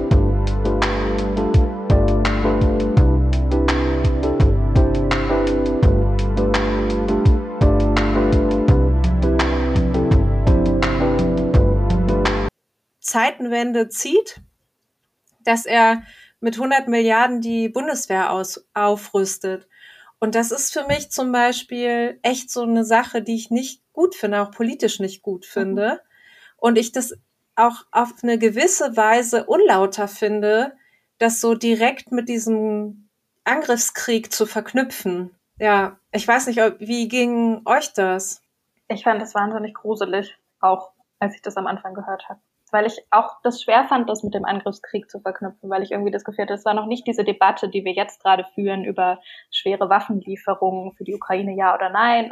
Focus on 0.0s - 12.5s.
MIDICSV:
0, 0, Header, 1, 5, 480
1, 0, Start_track
1, 0, Key_signature, 0, "major"
1, 0, Tempo, 714286
1, 77, Time_signature, 4, 2, 24, 8
1, 8392, End_track
2, 0, Start_track
2, 0, Title_t, "Tine electric piano"
2, 0, Program_c, 0, 4
2, 70, Note_on_c, 0, 57, 74
2, 73, Note_on_c, 0, 62, 65
2, 76, Note_on_c, 0, 65, 61
2, 78, Note_on_c, 0, 67, 62
2, 82, Note_on_c, 0, 71, 78
2, 187, Note_off_c, 0, 57, 0
2, 188, Note_off_c, 0, 62, 0
2, 190, Note_off_c, 0, 65, 0
2, 191, Note_off_c, 0, 67, 0
2, 193, Note_off_c, 0, 71, 0
2, 434, Note_on_c, 0, 57, 75
2, 437, Note_on_c, 0, 62, 70
2, 440, Note_on_c, 0, 65, 68
2, 441, Note_on_c, 0, 67, 68
2, 444, Note_on_c, 0, 71, 87
2, 888, Note_off_c, 0, 57, 0
2, 890, Note_off_c, 0, 62, 0
2, 891, Note_off_c, 0, 65, 0
2, 892, Note_off_c, 0, 67, 0
2, 893, Note_off_c, 0, 71, 0
2, 916, Note_on_c, 0, 57, 78
2, 918, Note_on_c, 0, 62, 76
2, 921, Note_on_c, 0, 65, 71
2, 923, Note_on_c, 0, 67, 74
2, 925, Note_on_c, 0, 69, 89
2, 1092, Note_off_c, 0, 57, 0
2, 1093, Note_off_c, 0, 62, 0
2, 1094, Note_off_c, 0, 65, 0
2, 1095, Note_off_c, 0, 67, 0
2, 1096, Note_off_c, 0, 69, 0
2, 1276, Note_on_c, 0, 57, 95
2, 1278, Note_on_c, 0, 62, 86
2, 1280, Note_on_c, 0, 65, 89
2, 1283, Note_on_c, 0, 67, 87
2, 1286, Note_on_c, 0, 74, 101
2, 1611, Note_off_c, 0, 57, 0
2, 1612, Note_off_c, 0, 62, 0
2, 1613, Note_off_c, 0, 65, 0
2, 1614, Note_off_c, 0, 67, 0
2, 1616, Note_off_c, 0, 74, 0
2, 1639, Note_on_c, 0, 57, 96
2, 1640, Note_on_c, 0, 62, 86
2, 1643, Note_on_c, 0, 65, 88
2, 1646, Note_on_c, 0, 67, 91
2, 1648, Note_on_c, 0, 71, 106
2, 1968, Note_off_c, 0, 57, 0
2, 1969, Note_off_c, 0, 62, 0
2, 1970, Note_off_c, 0, 65, 0
2, 1972, Note_off_c, 0, 67, 0
2, 1973, Note_off_c, 0, 71, 0
2, 1995, Note_on_c, 0, 60, 69
2, 1999, Note_on_c, 0, 62, 66
2, 2001, Note_on_c, 0, 64, 67
2, 2003, Note_on_c, 0, 67, 68
2, 2006, Note_on_c, 0, 71, 81
2, 2109, Note_off_c, 0, 60, 0
2, 2111, Note_off_c, 0, 62, 0
2, 2112, Note_off_c, 0, 64, 0
2, 2113, Note_off_c, 0, 67, 0
2, 2115, Note_off_c, 0, 71, 0
2, 2357, Note_on_c, 0, 60, 78
2, 2361, Note_on_c, 0, 62, 73
2, 2364, Note_on_c, 0, 64, 68
2, 2366, Note_on_c, 0, 67, 74
2, 2368, Note_on_c, 0, 71, 84
2, 2810, Note_off_c, 0, 60, 0
2, 2811, Note_off_c, 0, 62, 0
2, 2813, Note_off_c, 0, 64, 0
2, 2814, Note_off_c, 0, 67, 0
2, 2815, Note_off_c, 0, 71, 0
2, 2837, Note_on_c, 0, 60, 78
2, 2840, Note_on_c, 0, 62, 72
2, 2843, Note_on_c, 0, 64, 73
2, 2845, Note_on_c, 0, 67, 73
2, 2849, Note_on_c, 0, 69, 86
2, 3012, Note_off_c, 0, 60, 0
2, 3014, Note_off_c, 0, 62, 0
2, 3015, Note_off_c, 0, 64, 0
2, 3016, Note_off_c, 0, 67, 0
2, 3018, Note_off_c, 0, 69, 0
2, 3193, Note_on_c, 0, 60, 95
2, 3196, Note_on_c, 0, 62, 85
2, 3198, Note_on_c, 0, 64, 88
2, 3201, Note_on_c, 0, 67, 88
2, 3203, Note_on_c, 0, 72, 104
2, 3529, Note_off_c, 0, 60, 0
2, 3531, Note_off_c, 0, 62, 0
2, 3532, Note_off_c, 0, 64, 0
2, 3533, Note_off_c, 0, 67, 0
2, 3535, Note_off_c, 0, 72, 0
2, 3555, Note_on_c, 0, 60, 97
2, 3559, Note_on_c, 0, 62, 87
2, 3562, Note_on_c, 0, 64, 86
2, 3563, Note_on_c, 0, 67, 86
2, 3565, Note_on_c, 0, 71, 106
2, 3886, Note_off_c, 0, 60, 0
2, 3888, Note_off_c, 0, 62, 0
2, 3890, Note_off_c, 0, 64, 0
2, 3890, Note_off_c, 0, 67, 0
2, 3891, Note_off_c, 0, 71, 0
2, 3912, Note_on_c, 0, 57, 75
2, 3915, Note_on_c, 0, 62, 66
2, 3917, Note_on_c, 0, 65, 64
2, 3920, Note_on_c, 0, 67, 67
2, 3922, Note_on_c, 0, 71, 75
2, 4028, Note_off_c, 0, 57, 0
2, 4030, Note_off_c, 0, 62, 0
2, 4031, Note_off_c, 0, 65, 0
2, 4032, Note_off_c, 0, 67, 0
2, 4033, Note_off_c, 0, 71, 0
2, 4275, Note_on_c, 0, 57, 78
2, 4278, Note_on_c, 0, 62, 71
2, 4280, Note_on_c, 0, 65, 68
2, 4283, Note_on_c, 0, 67, 69
2, 4286, Note_on_c, 0, 71, 83
2, 4729, Note_off_c, 0, 57, 0
2, 4730, Note_off_c, 0, 62, 0
2, 4731, Note_off_c, 0, 65, 0
2, 4732, Note_off_c, 0, 67, 0
2, 4734, Note_off_c, 0, 71, 0
2, 4760, Note_on_c, 0, 57, 81
2, 4762, Note_on_c, 0, 62, 70
2, 4764, Note_on_c, 0, 65, 70
2, 4766, Note_on_c, 0, 67, 73
2, 4770, Note_on_c, 0, 69, 85
2, 4934, Note_off_c, 0, 57, 0
2, 4934, Note_off_c, 0, 62, 0
2, 4936, Note_off_c, 0, 65, 0
2, 4937, Note_off_c, 0, 67, 0
2, 4939, Note_off_c, 0, 69, 0
2, 5112, Note_on_c, 0, 57, 92
2, 5115, Note_on_c, 0, 62, 86
2, 5118, Note_on_c, 0, 65, 91
2, 5120, Note_on_c, 0, 67, 87
2, 5122, Note_on_c, 0, 74, 104
2, 5449, Note_off_c, 0, 57, 0
2, 5450, Note_off_c, 0, 62, 0
2, 5452, Note_off_c, 0, 65, 0
2, 5453, Note_off_c, 0, 67, 0
2, 5454, Note_off_c, 0, 74, 0
2, 5475, Note_on_c, 0, 57, 92
2, 5478, Note_on_c, 0, 62, 85
2, 5480, Note_on_c, 0, 65, 90
2, 5483, Note_on_c, 0, 67, 84
2, 5485, Note_on_c, 0, 71, 106
2, 5806, Note_off_c, 0, 57, 0
2, 5808, Note_off_c, 0, 62, 0
2, 5809, Note_off_c, 0, 65, 0
2, 5810, Note_off_c, 0, 67, 0
2, 5811, Note_off_c, 0, 71, 0
2, 5831, Note_on_c, 0, 60, 72
2, 5835, Note_on_c, 0, 62, 67
2, 5837, Note_on_c, 0, 64, 63
2, 5841, Note_on_c, 0, 67, 66
2, 5842, Note_on_c, 0, 71, 80
2, 5948, Note_off_c, 0, 60, 0
2, 5950, Note_off_c, 0, 62, 0
2, 5951, Note_off_c, 0, 64, 0
2, 5952, Note_off_c, 0, 67, 0
2, 5953, Note_off_c, 0, 71, 0
2, 6195, Note_on_c, 0, 60, 76
2, 6198, Note_on_c, 0, 62, 69
2, 6203, Note_on_c, 0, 64, 66
2, 6205, Note_on_c, 0, 67, 68
2, 6206, Note_on_c, 0, 71, 85
2, 6648, Note_off_c, 0, 60, 0
2, 6650, Note_off_c, 0, 62, 0
2, 6652, Note_off_c, 0, 64, 0
2, 6653, Note_off_c, 0, 67, 0
2, 6654, Note_off_c, 0, 71, 0
2, 6677, Note_on_c, 0, 60, 80
2, 6679, Note_on_c, 0, 62, 72
2, 6681, Note_on_c, 0, 64, 73
2, 6684, Note_on_c, 0, 67, 71
2, 6685, Note_on_c, 0, 69, 88
2, 6852, Note_off_c, 0, 60, 0
2, 6853, Note_off_c, 0, 62, 0
2, 6854, Note_off_c, 0, 64, 0
2, 6856, Note_off_c, 0, 67, 0
2, 6856, Note_off_c, 0, 69, 0
2, 7031, Note_on_c, 0, 60, 92
2, 7031, Note_on_c, 0, 62, 90
2, 7035, Note_on_c, 0, 64, 90
2, 7038, Note_on_c, 0, 67, 87
2, 7040, Note_on_c, 0, 72, 103
2, 7368, Note_off_c, 0, 60, 0
2, 7369, Note_off_c, 0, 62, 0
2, 7371, Note_off_c, 0, 64, 0
2, 7372, Note_off_c, 0, 67, 0
2, 7373, Note_off_c, 0, 72, 0
2, 7392, Note_on_c, 0, 60, 97
2, 7394, Note_on_c, 0, 62, 86
2, 7398, Note_on_c, 0, 64, 85
2, 7400, Note_on_c, 0, 67, 84
2, 7403, Note_on_c, 0, 71, 103
2, 7725, Note_off_c, 0, 60, 0
2, 7726, Note_off_c, 0, 62, 0
2, 7728, Note_off_c, 0, 64, 0
2, 7729, Note_off_c, 0, 67, 0
2, 7730, Note_off_c, 0, 71, 0
2, 7748, Note_on_c, 0, 57, 68
2, 7750, Note_on_c, 0, 62, 68
2, 7754, Note_on_c, 0, 65, 69
2, 7756, Note_on_c, 0, 67, 66
2, 7758, Note_on_c, 0, 71, 81
2, 7866, Note_off_c, 0, 57, 0
2, 7867, Note_off_c, 0, 62, 0
2, 7869, Note_off_c, 0, 65, 0
2, 7870, Note_off_c, 0, 67, 0
2, 7871, Note_off_c, 0, 71, 0
2, 8113, Note_on_c, 0, 57, 77
2, 8116, Note_on_c, 0, 62, 70
2, 8119, Note_on_c, 0, 65, 73
2, 8120, Note_on_c, 0, 67, 69
2, 8122, Note_on_c, 0, 71, 86
2, 8392, Note_off_c, 0, 57, 0
2, 8392, Note_off_c, 0, 62, 0
2, 8392, Note_off_c, 0, 65, 0
2, 8392, Note_off_c, 0, 67, 0
2, 8392, Note_off_c, 0, 71, 0
2, 8392, End_track
3, 0, Start_track
3, 0, Title_t, "Analog synth pad"
3, 0, Program_c, 1, 89
3, 76, Note_on_c, 1, 55, 75
3, 78, Note_on_c, 1, 65, 71
3, 78, Note_on_c, 1, 69, 68
3, 79, Note_on_c, 1, 71, 85
3, 1977, Note_off_c, 1, 55, 0
3, 1978, Note_off_c, 1, 65, 0
3, 1978, Note_off_c, 1, 69, 0
3, 1979, Note_off_c, 1, 71, 0
3, 1993, Note_on_c, 1, 48, 74
3, 1995, Note_on_c, 1, 64, 87
3, 1997, Note_on_c, 1, 62, 70
3, 3896, Note_off_c, 1, 48, 0
3, 3897, Note_off_c, 1, 64, 0
3, 3898, Note_off_c, 1, 62, 0
3, 3914, Note_on_c, 1, 55, 76
3, 3916, Note_on_c, 1, 69, 68
3, 3916, Note_on_c, 1, 71, 81
3, 3918, Note_on_c, 1, 65, 71
3, 5816, Note_off_c, 1, 55, 0
3, 5817, Note_off_c, 1, 69, 0
3, 5817, Note_off_c, 1, 71, 0
3, 5818, Note_off_c, 1, 65, 0
3, 5837, Note_on_c, 1, 62, 69
3, 5837, Note_on_c, 1, 64, 85
3, 5838, Note_on_c, 1, 48, 73
3, 7738, Note_off_c, 1, 48, 0
3, 7738, Note_off_c, 1, 62, 0
3, 7738, Note_off_c, 1, 64, 0
3, 7760, Note_on_c, 1, 69, 67
3, 7761, Note_on_c, 1, 55, 77
3, 7761, Note_on_c, 1, 65, 68
3, 7762, Note_on_c, 1, 71, 79
3, 8392, Note_off_c, 1, 55, 0
3, 8392, Note_off_c, 1, 65, 0
3, 8392, Note_off_c, 1, 69, 0
3, 8392, Note_off_c, 1, 71, 0
3, 8392, End_track
4, 0, Start_track
4, 0, Title_t, "FM bass"
4, 0, Program_c, 2, 39
4, 75, Note_on_c, 2, 31, 97
4, 985, Note_off_c, 2, 31, 0
4, 1276, Note_on_c, 2, 31, 87
4, 1946, Note_off_c, 2, 31, 0
4, 1996, Note_on_c, 2, 36, 95
4, 2905, Note_off_c, 2, 36, 0
4, 2956, Note_on_c, 2, 31, 92
4, 3865, Note_off_c, 2, 31, 0
4, 3914, Note_on_c, 2, 31, 101
4, 4825, Note_off_c, 2, 31, 0
4, 5114, Note_on_c, 2, 31, 87
4, 5785, Note_off_c, 2, 31, 0
4, 5836, Note_on_c, 2, 36, 98
4, 6745, Note_off_c, 2, 36, 0
4, 6794, Note_on_c, 2, 31, 94
4, 7705, Note_off_c, 2, 31, 0
4, 7755, Note_on_c, 2, 31, 97
4, 8392, Note_off_c, 2, 31, 0
4, 8392, End_track
5, 0, Start_track
5, 0, Title_t, "Drums"
5, 75, Note_on_c, 9, 36, 126
5, 75, Note_on_c, 9, 42, 76
5, 142, Note_off_c, 9, 36, 0
5, 142, Note_off_c, 9, 42, 0
5, 317, Note_on_c, 9, 42, 81
5, 384, Note_off_c, 9, 42, 0
5, 440, Note_on_c, 9, 42, 53
5, 507, Note_off_c, 9, 42, 0
5, 555, Note_on_c, 9, 39, 120
5, 555, Note_on_c, 9, 42, 75
5, 622, Note_off_c, 9, 39, 0
5, 622, Note_off_c, 9, 42, 0
5, 796, Note_on_c, 9, 42, 79
5, 864, Note_off_c, 9, 42, 0
5, 921, Note_on_c, 9, 42, 56
5, 988, Note_off_c, 9, 42, 0
5, 1036, Note_on_c, 9, 36, 114
5, 1036, Note_on_c, 9, 42, 83
5, 1103, Note_off_c, 9, 42, 0
5, 1104, Note_off_c, 9, 36, 0
5, 1276, Note_on_c, 9, 42, 80
5, 1277, Note_on_c, 9, 36, 102
5, 1343, Note_off_c, 9, 42, 0
5, 1344, Note_off_c, 9, 36, 0
5, 1399, Note_on_c, 9, 42, 55
5, 1467, Note_off_c, 9, 42, 0
5, 1516, Note_on_c, 9, 39, 119
5, 1516, Note_on_c, 9, 42, 80
5, 1583, Note_off_c, 9, 39, 0
5, 1583, Note_off_c, 9, 42, 0
5, 1756, Note_on_c, 9, 36, 61
5, 1758, Note_on_c, 9, 42, 83
5, 1824, Note_off_c, 9, 36, 0
5, 1825, Note_off_c, 9, 42, 0
5, 1882, Note_on_c, 9, 42, 51
5, 1949, Note_off_c, 9, 42, 0
5, 1997, Note_on_c, 9, 36, 126
5, 1997, Note_on_c, 9, 42, 78
5, 2064, Note_off_c, 9, 36, 0
5, 2064, Note_off_c, 9, 42, 0
5, 2238, Note_on_c, 9, 42, 79
5, 2305, Note_off_c, 9, 42, 0
5, 2362, Note_on_c, 9, 42, 52
5, 2429, Note_off_c, 9, 42, 0
5, 2478, Note_on_c, 9, 39, 112
5, 2478, Note_on_c, 9, 42, 74
5, 2545, Note_off_c, 9, 39, 0
5, 2545, Note_off_c, 9, 42, 0
5, 2716, Note_on_c, 9, 36, 63
5, 2719, Note_on_c, 9, 42, 80
5, 2783, Note_off_c, 9, 36, 0
5, 2786, Note_off_c, 9, 42, 0
5, 2843, Note_on_c, 9, 42, 53
5, 2910, Note_off_c, 9, 42, 0
5, 2956, Note_on_c, 9, 36, 123
5, 2960, Note_on_c, 9, 42, 77
5, 3023, Note_off_c, 9, 36, 0
5, 3027, Note_off_c, 9, 42, 0
5, 3196, Note_on_c, 9, 36, 107
5, 3199, Note_on_c, 9, 42, 77
5, 3263, Note_off_c, 9, 36, 0
5, 3266, Note_off_c, 9, 42, 0
5, 3324, Note_on_c, 9, 42, 54
5, 3391, Note_off_c, 9, 42, 0
5, 3438, Note_on_c, 9, 39, 123
5, 3438, Note_on_c, 9, 42, 78
5, 3505, Note_off_c, 9, 39, 0
5, 3505, Note_off_c, 9, 42, 0
5, 3675, Note_on_c, 9, 42, 84
5, 3742, Note_off_c, 9, 42, 0
5, 3801, Note_on_c, 9, 42, 50
5, 3868, Note_off_c, 9, 42, 0
5, 3915, Note_on_c, 9, 36, 122
5, 3918, Note_on_c, 9, 42, 73
5, 3982, Note_off_c, 9, 36, 0
5, 3985, Note_off_c, 9, 42, 0
5, 4158, Note_on_c, 9, 42, 78
5, 4225, Note_off_c, 9, 42, 0
5, 4282, Note_on_c, 9, 42, 51
5, 4349, Note_off_c, 9, 42, 0
5, 4398, Note_on_c, 9, 39, 107
5, 4398, Note_on_c, 9, 42, 71
5, 4465, Note_off_c, 9, 39, 0
5, 4465, Note_off_c, 9, 42, 0
5, 4636, Note_on_c, 9, 42, 75
5, 4703, Note_off_c, 9, 42, 0
5, 4761, Note_on_c, 9, 42, 51
5, 4828, Note_off_c, 9, 42, 0
5, 4875, Note_on_c, 9, 36, 119
5, 4877, Note_on_c, 9, 42, 77
5, 4942, Note_off_c, 9, 36, 0
5, 4944, Note_off_c, 9, 42, 0
5, 5115, Note_on_c, 9, 36, 100
5, 5118, Note_on_c, 9, 42, 74
5, 5182, Note_off_c, 9, 36, 0
5, 5185, Note_off_c, 9, 42, 0
5, 5242, Note_on_c, 9, 42, 48
5, 5309, Note_off_c, 9, 42, 0
5, 5358, Note_on_c, 9, 39, 115
5, 5358, Note_on_c, 9, 42, 75
5, 5425, Note_off_c, 9, 39, 0
5, 5425, Note_off_c, 9, 42, 0
5, 5595, Note_on_c, 9, 36, 60
5, 5595, Note_on_c, 9, 42, 79
5, 5662, Note_off_c, 9, 36, 0
5, 5662, Note_off_c, 9, 42, 0
5, 5720, Note_on_c, 9, 42, 48
5, 5787, Note_off_c, 9, 42, 0
5, 5835, Note_on_c, 9, 42, 69
5, 5835, Note_on_c, 9, 63, 25
5, 5836, Note_on_c, 9, 36, 124
5, 5903, Note_off_c, 9, 36, 0
5, 5903, Note_off_c, 9, 42, 0
5, 5903, Note_off_c, 9, 63, 0
5, 6075, Note_on_c, 9, 42, 77
5, 6075, Note_on_c, 9, 63, 58
5, 6142, Note_off_c, 9, 42, 0
5, 6142, Note_off_c, 9, 63, 0
5, 6199, Note_on_c, 9, 42, 47
5, 6199, Note_on_c, 9, 63, 33
5, 6267, Note_off_c, 9, 42, 0
5, 6267, Note_off_c, 9, 63, 0
5, 6317, Note_on_c, 9, 39, 113
5, 6317, Note_on_c, 9, 42, 71
5, 6384, Note_off_c, 9, 39, 0
5, 6384, Note_off_c, 9, 42, 0
5, 6555, Note_on_c, 9, 36, 58
5, 6557, Note_on_c, 9, 42, 72
5, 6557, Note_on_c, 9, 63, 59
5, 6622, Note_off_c, 9, 36, 0
5, 6625, Note_off_c, 9, 42, 0
5, 6625, Note_off_c, 9, 63, 0
5, 6681, Note_on_c, 9, 42, 49
5, 6681, Note_on_c, 9, 63, 36
5, 6749, Note_off_c, 9, 42, 0
5, 6749, Note_off_c, 9, 63, 0
5, 6795, Note_on_c, 9, 36, 109
5, 6799, Note_on_c, 9, 42, 72
5, 6799, Note_on_c, 9, 63, 26
5, 6862, Note_off_c, 9, 36, 0
5, 6866, Note_off_c, 9, 42, 0
5, 6866, Note_off_c, 9, 63, 0
5, 7035, Note_on_c, 9, 36, 99
5, 7038, Note_on_c, 9, 42, 75
5, 7038, Note_on_c, 9, 63, 60
5, 7102, Note_off_c, 9, 36, 0
5, 7105, Note_off_c, 9, 42, 0
5, 7105, Note_off_c, 9, 63, 0
5, 7162, Note_on_c, 9, 42, 49
5, 7162, Note_on_c, 9, 63, 35
5, 7229, Note_off_c, 9, 42, 0
5, 7229, Note_off_c, 9, 63, 0
5, 7278, Note_on_c, 9, 39, 115
5, 7278, Note_on_c, 9, 42, 76
5, 7278, Note_on_c, 9, 63, 26
5, 7346, Note_off_c, 9, 39, 0
5, 7346, Note_off_c, 9, 42, 0
5, 7346, Note_off_c, 9, 63, 0
5, 7518, Note_on_c, 9, 42, 78
5, 7518, Note_on_c, 9, 63, 63
5, 7586, Note_off_c, 9, 42, 0
5, 7586, Note_off_c, 9, 63, 0
5, 7644, Note_on_c, 9, 42, 47
5, 7644, Note_on_c, 9, 63, 33
5, 7711, Note_off_c, 9, 42, 0
5, 7711, Note_off_c, 9, 63, 0
5, 7754, Note_on_c, 9, 36, 120
5, 7758, Note_on_c, 9, 42, 70
5, 7758, Note_on_c, 9, 63, 25
5, 7822, Note_off_c, 9, 36, 0
5, 7826, Note_off_c, 9, 42, 0
5, 7826, Note_off_c, 9, 63, 0
5, 7997, Note_on_c, 9, 42, 77
5, 7997, Note_on_c, 9, 63, 65
5, 8065, Note_off_c, 9, 42, 0
5, 8065, Note_off_c, 9, 63, 0
5, 8121, Note_on_c, 9, 42, 47
5, 8121, Note_on_c, 9, 63, 33
5, 8188, Note_off_c, 9, 42, 0
5, 8188, Note_off_c, 9, 63, 0
5, 8237, Note_on_c, 9, 39, 104
5, 8237, Note_on_c, 9, 42, 69
5, 8237, Note_on_c, 9, 63, 26
5, 8305, Note_off_c, 9, 39, 0
5, 8305, Note_off_c, 9, 42, 0
5, 8305, Note_off_c, 9, 63, 0
5, 8392, End_track
0, 0, End_of_file